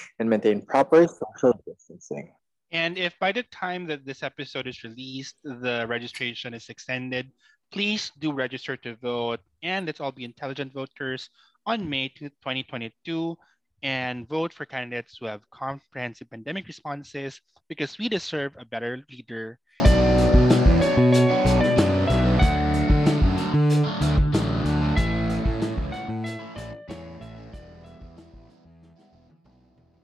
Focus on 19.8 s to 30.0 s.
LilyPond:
<<
  \new Staff \with { instrumentName = "Electric slide guitar" } { \time 4/4 \key e \dorian \tempo 4 = 94 d''4 r8 cis''8 cis''8. d''8. e''8 | fis''2 r2 | e''4. fis''8 e''8 d''8 cis''8 e''8 | d''8 e''4. r2 | }
  \new Staff \with { instrumentName = "Overdriven electric guitar" } { \time 4/4 \key e \dorian <b, fis b d'>8. <fis b d'>16 <b, fis b d'>8 <b, fis b d'>8. <fis b d'>16 <b, fis b d'>8 <b, fis b d'>8. <fis b d'>16 | <d fis a d'>8. <fis a d'>16 <d fis a d'>8 <d fis a d'>8. <fis a d'>16 <d fis a d'>8 <d fis a d'>8. <fis a d'>16 | <a, e a cis' e'>8. <a cis' e'>16 <a, e a cis' e'>8 <e a cis' e'>8. <a cis' e'>16 <e a cis' e'>8 <a, e a cis' e'>8. <a cis' e'>16 | <e g b e'>8. <g b e'>16 <e g b e'>8 <e g b e'>8. <g b e'>16 <e g b e'>8 <e g b e'>8. <g b e'>16 | }
  \new Staff \with { instrumentName = "Picked electric bass" } { \clef bass \time 4/4 \key e \dorian b,,8. b,8 e,16 r16 b,8 r16 b,,16 r16 fis,8 b,,8 | d,8. d8 fis,16 r16 d8 r16 d,16 r16 a,,8 d,8 | a,,8. a,8 cis,16 r16 a,8 r16 a,,16 r16 e,8 a,,8 | e,,8. e,8 a,,16 r16 e,8 r16 e,,16 r16 b,,8 e,,8 | }
  \new DrumStaff \with { instrumentName = "Drums" } \drummode { \time 4/4 <hh bd>8 hh16 bd16 <hh sn>16 bd16 hh8 hh8 hh16 sn16 <hh sn>8 hh8 | <hh bd>8 hh16 bd16 <hh sn>16 bd16 hh8 hh8 hh16 bd16 <hh sn>8 hh8 | <hh bd>8 hh16 bd16 <hh sn>16 bd16 hh8 hh8 hh8 <hh sn>8 hh8 | <hh bd>8 hh16 bd16 <hh sn>16 bd16 hh8 sn16 sn8 tommh16 toml8 tomfh16 tomfh16 | }
>>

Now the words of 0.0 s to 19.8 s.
and maintain proper social distancing. And if by the time that this episode is released, the registration is extended, please do register to vote. And let's all be intelligent voters on May 2, 2022 and vote for candidates who have comprehensive pandemic responses because we deserve a better leader